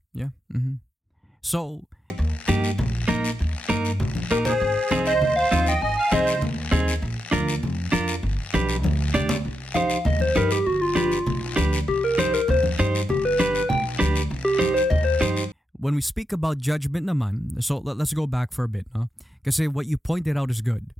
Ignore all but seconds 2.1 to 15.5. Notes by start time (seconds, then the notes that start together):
2.18 D#2, long guiro
2.48 G2 A#3 D#4 G4, high conga, short guiro
2.64 short guiro
2.78 A#1, low conga, long guiro
3.08 A#1 A#3 D#4 A#4, high conga, short guiro
3.24 short guiro
3.39 D#2, long guiro
3.69 G2 A#3 D#4 A#4, high conga, short guiro
3.85 short guiro
4.00 A#1, low conga, long guiro
4.15 high conga
4.31 A#1 A#3 D#4 G4 A#4, short guiro
4.45 G#4 C5, low conga, short guiro
4.60 G#1, long guiro
4.91 C2 C4 D#4 G#4, high conga, short guiro
5.06 C5 D#5, short guiro
5.21 D#2, low conga, long guiro
5.36 C5 F5
5.51 D#2 C4 D#4 F4, high conga, short guiro
5.66 D#5 G5, short guiro
5.81 G#1 D#5 G#5, long guiro
5.97 F5 G#5
6.11 C2 C4 D#4 G#4 C5 D#5, high conga, short guiro
6.27 short guiro
6.41 D#2, low conga, long guiro
6.71 D#2 C4 D#4 G#4, high conga, low conga, short guiro
6.88 short guiro
7.02 A#1, long guiro
7.31 D2 D4 F4 A#4, high conga, short guiro
7.48 short guiro
7.63 F2, low conga, long guiro
7.92 F2 D4 F4 A#4, high conga, short guiro
8.08 short guiro
8.23 G1, long guiro
8.54 B1 D4 G4 B4, high conga, short guiro
8.69 short guiro
8.83 D2, high conga, long guiro
9.14 D2 D4 G4 D5, low conga, short guiro
9.29 low conga, short guiro
9.45 C2, long guiro
9.74 D#4 G4 C5 F5, high conga, short guiro
9.90 short guiro
10.05 D#2 D#5, low conga, long guiro
10.20 C5, high conga
10.35 G2 D#4 G4 A#4 B4, high conga, short guiro
10.51 G4, short guiro
10.66 G1 F#4, long guiro
10.81 F4
10.95 D4 F4 G4 B4, high conga, short guiro
11.12 short guiro
11.26 B1, low conga, long guiro
11.56 D2 D4 G4 B4, high conga, short guiro
11.73 short guiro
11.88 C2 G4, long guiro
12.04 A#4
12.18 D#4 G4 C5, high conga, short guiro
12.34 A#4, short guiro
12.48 D#2 C5, low conga, long guiro
12.63 high conga
12.79 G2 D#4 G4 C5, high conga, short guiro
12.95 short guiro
13.09 G1 G4, low conga, long guiro
13.25 B4
13.39 D4 G4 B4, high conga, short guiro
13.55 B4, short guiro
13.69 B1 G5, low conga, long guiro
13.99 D2 D4 G4 B4, high conga, short guiro
14.16 short guiro
14.30 C2, long guiro
14.45 G4
14.59 D#4 G4 C5, high conga, short guiro
14.74 C5, short guiro
14.90 D#2 D#5, low conga, long guiro
15.04 C5
15.21 G2 D#4 G4 C5, high conga, short guiro
15.37 short guiro